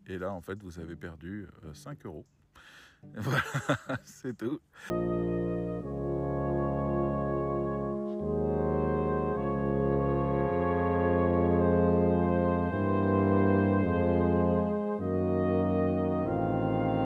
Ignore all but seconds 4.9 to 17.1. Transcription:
4.90 5.80 A#1 medium
4.90 5.78 F3 medium
4.90 5.81 A#3 medium
4.90 5.77 F4 medium
4.90 5.79 D#5 medium
5.82 7.90 C#2 medium
5.82 7.90 F3 medium
5.82 10.20 G#3 medium
5.82 8.17 F4 medium
5.82 8.04 C#5 medium
8.20 9.32 D#2 medium
8.20 9.36 F#3 medium
8.20 12.55 G#4 medium
8.20 9.34 C5 medium
9.35 10.48 C#2 medium
9.35 12.73 F3 medium
9.35 11.61 C#5 medium
10.50 12.68 F2 medium
10.50 12.68 G#3 medium
11.61 15.00 C5 medium
12.71 13.86 G2 medium
12.71 13.83 E3 medium
12.71 13.84 A#3 medium
12.71 13.81 G4 medium
13.83 14.72 F2 medium
13.83 14.70 F3 medium
13.83 14.99 G#3 medium
13.83 15.00 G#4 medium
14.99 16.27 F#2 medium
14.99 17.05 D#3 medium
14.99 16.28 A#3 medium
14.99 16.24 F#4 medium
14.99 16.24 D#5 medium
16.25 17.05 A1 medium
16.25 17.05 C4 medium
16.25 17.05 F4 medium
16.25 17.05 F5 medium

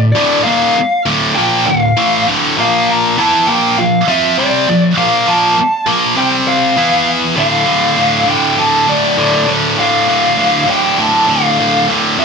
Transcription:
0.00 0.10 D2 medium
0.00 0.10 A2 medium
0.12 0.45 D2 loud
0.12 0.45 A2 loud
0.12 0.45 D3 loud
0.12 0.43 D5 medium
0.44 0.75 D#2 medium
0.44 0.76 A#2 loud
0.44 0.76 D#3 loud
0.44 1.01 F5 medium
0.76 muted distorted electric guitar stroke medium
1.06 1.36 D2 loud
1.06 1.36 A2 loud
1.06 1.36 D3 loud
1.35 1.66 A#2 loud
1.35 1.66 F3 loud
1.35 1.67 A#3 loud
1.35 1.66 G5 loud
1.67 1.91 D2 medium
1.67 1.92 A2 medium
1.67 2.23 F5 loud
1.97 2.26 A2 medium
1.97 2.26 E3 loud
1.97 2.27 A3 loud
2.27 2.56 D2 medium
2.27 2.57 A2 medium
2.27 2.57 D3 loud
2.58 3.17 A#2 loud
2.58 3.17 F3 loud
2.58 3.17 A#3 loud
2.58 2.90 F5 loud
2.89 3.19 A#5 loud
3.18 3.47 E3 loud
3.18 3.47 B3 medium
3.18 3.47 E4 loud
3.18 3.49 A5 loud
3.47 3.76 A#2 medium
3.47 3.77 F3 loud
3.47 3.77 A#3 loud
3.47 3.78 G5 loud
3.78 4.01 A#2 medium
3.78 4.02 F3 medium
3.78 4.08 F5 loud
4.08 4.37 F3 medium
4.08 4.37 C4 loud
4.08 4.37 F4 loud
4.08 4.36 E5 medium
4.38 4.67 C3 medium
4.38 4.67 G3 loud
4.38 4.67 C4 loud
4.38 4.79 D5 medium
4.68 4.92 A#2 medium
4.68 4.92 F3 medium
4.98 5.26 A#2 medium
4.98 5.27 F3 loud
4.98 5.27 A#3 loud
4.98 5.28 F5 medium
5.27 5.56 A#2 medium
5.27 5.57 F3 medium
5.27 5.57 A#3 loud
5.27 5.84 A5 medium
5.57 muted distorted electric guitar stroke medium
5.87 6.16 A#2 medium
5.87 6.16 F3 loud
5.87 6.17 A#3 loud
6.16 6.76 C3 loud
6.16 6.76 G3 loud
6.16 6.77 C4 loud
6.16 6.26 G5 loud
6.48 7.04 F5 loud
6.76 7.36 E3 medium
6.76 7.36 B3 loud
6.76 7.37 E4 loud
7.36 7.65 D2 medium
7.36 7.64 A2 loud
7.36 7.66 D3 loud
7.36 8.30 F5 medium
7.65 7.97 D2 medium
7.65 7.96 A2 medium
7.65 7.97 D3 loud
7.97 8.26 D2 medium
7.97 8.26 A2 medium
7.97 8.27 D3 medium
8.27 8.56 D2 loud
8.27 8.57 A2 loud
8.27 8.57 D3 loud
8.27 8.57 G5 medium
8.57 8.85 D2 medium
8.57 8.86 A2 medium
8.57 8.86 D3 loud
8.57 8.89 A5 loud
8.87 9.16 D2 medium
8.87 9.16 A2 medium
8.87 9.17 D3 medium
8.87 9.44 D5 medium
9.17 9.46 D2 loud
9.17 9.46 A2 loud
9.17 9.47 D3 loud
9.47 9.76 D2 medium
9.47 9.76 A2 medium
9.47 9.77 D3 loud
9.77 10.06 D2 medium
9.77 10.07 A2 loud
9.77 10.07 D3 loud
9.77 10.65 F5 medium
10.08 10.36 D2 medium
10.08 10.37 A2 medium
10.08 10.37 D3 medium
10.37 10.66 D2 medium
10.37 10.66 A2 medium
10.37 10.67 D3 medium
10.67 10.97 D2 medium
10.67 10.98 A2 loud
10.67 10.98 D3 loud
10.67 11.00 G5 medium
10.98 11.26 D2 medium
10.98 11.27 A2 loud
10.98 11.27 D3 loud
10.98 11.30 A5 loud
11.27 11.57 D2 medium
11.27 11.58 A2 medium
11.27 11.58 D3 loud
11.27 11.85 F5 medium
11.59 11.87 D2 loud
11.59 11.88 A2 loud
11.59 11.88 D3 loud
11.88 12.16 D2 medium
11.88 12.17 A2 medium
11.88 12.17 D3 medium
12.18 12.24 F2 loud
12.18 12.24 C3 loud
12.18 12.24 F3 loud
12.18 12.24 F5 medium

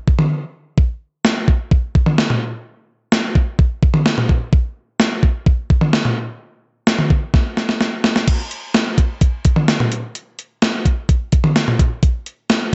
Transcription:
0.08 kick medium
0.19 mid tom medium
0.78 kick loud
1.25 snare loud
1.48 kick medium
1.71 kick medium
1.95 kick medium
2.06 mid tom medium
2.18 snare loud
2.30 mid tom medium
3.12 snare loud
3.35 kick medium
3.59 kick medium
3.83 kick medium
3.94 mid tom medium
4.06 snare loud
4.18 mid tom medium
4.29 kick medium
4.53 kick loud
5.00 snare loud
5.23 kick medium
5.46 kick medium
5.70 kick medium
5.81 mid tom medium
5.93 snare loud
6.05 mid tom medium
6.87 snare loud
6.99 mid tom medium
7.10 kick medium
7.34 kick medium
7.34 snare medium
7.57 snare medium
7.69 snare medium
7.81 snare medium
8.04 snare medium
8.16 snare medium
8.28 kick loud
8.28 closed hi-hat medium
8.28 crash loud
8.51 closed hi-hat medium
8.74 snare loud
8.74 closed hi-hat medium
8.98 kick medium
8.98 closed hi-hat medium
9.21 kick loud
9.21 closed hi-hat medium
9.45 kick medium
9.45 closed hi-hat medium
9.56 mid tom medium
9.68 snare loud
9.68 closed hi-hat medium
9.80 mid tom medium
9.92 closed hi-hat medium
10.15 closed hi-hat medium
10.39 closed hi-hat medium
10.62 snare loud
10.62 closed hi-hat medium
10.85 kick medium
10.85 closed hi-hat medium
11.09 kick loud
11.09 closed hi-hat medium
11.32 kick medium
11.32 closed hi-hat medium
11.44 mid tom medium
11.56 snare loud
11.56 closed hi-hat medium
11.68 mid tom medium
11.79 kick medium
11.79 closed hi-hat medium
12.03 kick loud
12.03 closed hi-hat medium
12.26 closed hi-hat medium
12.50 snare loud
12.50 closed hi-hat medium

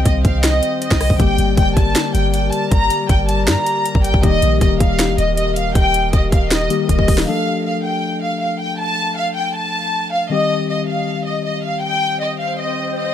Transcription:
0.00 1.15 D#3 medium
0.00 1.15 G3 medium
0.00 1.16 C4 medium
0.00 1.17 C4 medium
0.00 1.16 G4 medium
0.00 1.17 C5 medium
0.00 1.17 D#5 medium
0.00 1.17 G5 medium
0.06 0.24 C2 loud
0.06 0.21 D#5 medium
0.06 kick loud
0.06 closed hi-hat medium
0.25 0.61 C2 loud
0.25 0.40 F5 medium
0.25 kick loud
0.25 closed hi-hat medium
0.44 0.79 D#5 medium
0.44 finger snap medium
0.44 snare loud
0.44 closed hi-hat medium
0.63 closed hi-hat medium
0.82 1.17 D#5 medium
0.82 closed hi-hat medium
0.91 1.09 C2 loud
0.91 finger snap medium
0.91 kick loud
0.91 snare medium
1.01 cross-stick loud
1.01 open hi-hat medium
1.10 1.19 C2 loud
1.10 kick medium
1.18 1.38 G1 loud
1.18 4.19 D3 medium
1.18 4.19 G3 medium
1.18 4.20 G3 medium
1.18 4.20 A#3 medium
1.18 4.20 G4 medium
1.18 7.23 A#4 medium
1.18 4.20 D5 medium
1.18 1.55 G5 medium
1.18 kick loud
1.18 closed hi-hat medium
1.38 1.57 G1 loud
1.38 closed hi-hat medium
1.57 1.76 F1 loud
1.57 1.73 G5 medium
1.57 kick loud
1.57 closed hi-hat medium
1.76 1.95 G1 loud
1.76 2.12 A5 medium
1.76 kick loud
1.76 closed hi-hat medium
1.95 finger snap medium
1.95 snare loud
1.95 closed hi-hat medium
2.15 2.51 G1 loud
2.15 2.30 G5 medium
2.15 closed hi-hat medium
2.34 2.49 G5 medium
2.34 closed hi-hat medium
2.52 2.68 A5 medium
2.52 closed hi-hat medium
2.72 2.90 G1 loud
2.72 3.07 A#5 loud
2.72 kick loud
2.72 closed hi-hat medium
2.90 closed hi-hat medium
3.09 3.49 G1 loud
3.09 3.25 G5 medium
3.09 kick loud
3.09 closed hi-hat medium
3.28 3.44 A5 medium
3.28 closed hi-hat medium
3.47 3.56 G2 loud
3.47 4.01 A#5 medium
3.47 finger snap medium
3.47 snare loud
3.47 closed hi-hat medium
3.66 closed hi-hat medium
3.85 closed hi-hat medium
3.95 4.13 G1 loud
3.95 kick loud
4.04 4.20 G5 medium
4.04 closed hi-hat medium
4.14 4.23 G1 loud
4.14 kick medium
4.22 4.42 D#1 loud
4.22 6.66 D#3 medium
4.22 6.66 G3 medium
4.22 6.66 A#3 medium
4.22 7.24 G4 medium
4.22 6.67 G4 medium
4.22 4.59 D#5 loud
4.22 7.24 D#5 medium
4.22 kick loud
4.22 closed hi-hat medium
4.42 4.61 A#1 loud
4.42 closed hi-hat medium
4.61 4.80 D#1 loud
4.61 4.77 D#5 medium
4.61 kick loud
4.61 closed hi-hat medium
4.80 5.10 D#1 loud
4.80 5.16 F5 medium
4.80 kick loud
4.80 closed hi-hat medium
4.99 finger snap medium
4.99 snare loud
4.99 closed hi-hat medium
5.09 5.18 F1 loud
5.18 5.73 D#1 loud
5.18 5.34 D#5 medium
5.18 closed hi-hat medium
5.37 5.53 D#5 medium
5.37 closed hi-hat medium
5.56 5.72 F5 medium
5.56 closed hi-hat medium
5.75 6.12 D#1 loud
5.75 6.11 G5 loud
5.75 kick loud
5.75 closed hi-hat medium
5.94 closed hi-hat medium
6.13 6.31 D#1 loud
6.13 6.29 D#5 medium
6.13 kick loud
6.13 closed hi-hat medium
6.32 6.69 D#1 loud
6.32 6.48 F5 medium
6.32 kick loud
6.32 closed hi-hat medium
6.51 6.87 D#5 medium
6.51 finger snap medium
6.51 snare loud
6.51 closed hi-hat medium
6.70 7.27 D#3 medium
6.70 7.27 G3 soft
6.70 7.27 A#3 soft
6.70 7.28 G4 medium
6.70 closed hi-hat medium
6.89 7.26 D#1 loud
6.89 7.25 D#5 medium
6.89 kick medium
6.89 closed hi-hat medium
6.99 kick medium
7.08 kick loud
7.08 open hi-hat medium
7.18 snare loud
7.26 10.26 F3 medium
7.26 10.27 A3 medium
7.26 10.27 D4 medium
7.26 10.28 A4 medium
7.26 7.63 F5 medium
7.65 7.81 F5 medium
7.84 8.20 G5 medium
8.22 8.38 F5 medium
8.41 8.57 F5 medium
8.60 8.76 G5 medium
8.79 9.15 A5 loud
9.17 9.33 F5 medium
9.36 9.52 G5 medium
9.55 10.09 A5 medium
10.12 10.28 F5 medium
10.30 13.13 D#3 medium
10.30 13.13 G3 medium
10.30 13.13 C4 medium
10.30 13.13 G4 medium
10.30 10.67 D#5 loud
10.69 10.84 D#5 medium
10.88 11.24 F5 medium
11.26 11.41 D#5 medium
11.45 11.60 D#5 medium
11.64 11.79 F5 medium
11.83 12.18 G5 loud
11.83 swell medium
12.21 12.36 D#5 medium
12.40 12.55 F5 medium
12.59 12.95 D#5 medium
12.97 13.13 D#5 medium

